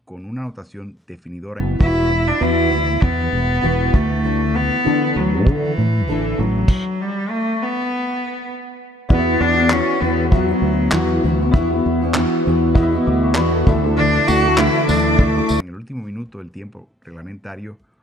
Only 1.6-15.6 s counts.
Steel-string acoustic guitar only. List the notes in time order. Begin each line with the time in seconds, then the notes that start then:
Already playing: E3 B3
1.79 E3 B3 E4 F#4
2.09 E3 B3
2.26 E3 B3
2.40 E3 B3 E4 F#4
2.71 E3 B3
2.88 E3 B3
3.18 E3 B3
3.32 E3 B3
3.62 E3 B3 E4 F#4
3.93 D3 E3
4.23 D3 E3 A3 D4 A4
4.53 D3 E3
4.70 D3 E3
4.84 D3 E3 A3 D4 A4
5.15 D3 E3
5.32 D3 E3
5.62 D3 E3
5.76 D3 E3
6.08 D3 E3 A3 D4 A4
6.37 D3 E3
9.09 E3 B3 E4 F#4
9.56 B3 E4 F#4
9.70 E3 B3 E4 F#4
10.00 E3 B3 E4 F#4
10.31 E3 B3 E4 F#4
10.48 B3 E4 F#4
10.92 E3 B3 E4 F#4
11.23 E3 B3 E4 F#4
11.39 B3 E4 F#4
11.54 E3 B3 E4 F#4
11.71 B3 E4 F#4
12.01 B3 E4 F#4
12.15 E3 B3 E4 F#4
12.46 E3 B3 E4 F#4
12.75 E3 B3 E4 F#4
12.93 B3 E4 F#4
13.36 E3 B3 E4 F#4
13.67 E3 A3 E4 A4
13.84 A3 E4 A4
13.96 D3 E3 A3 E4 A4
14.43 A3 E4 A4
14.57 D3 E3 A3 E4 A4
14.88 E3 A3 E4 A4
15.18 E3 A3 E4 A4
15.35 A3 E4 A4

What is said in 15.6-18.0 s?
en el último minuto del tiempo reglamentario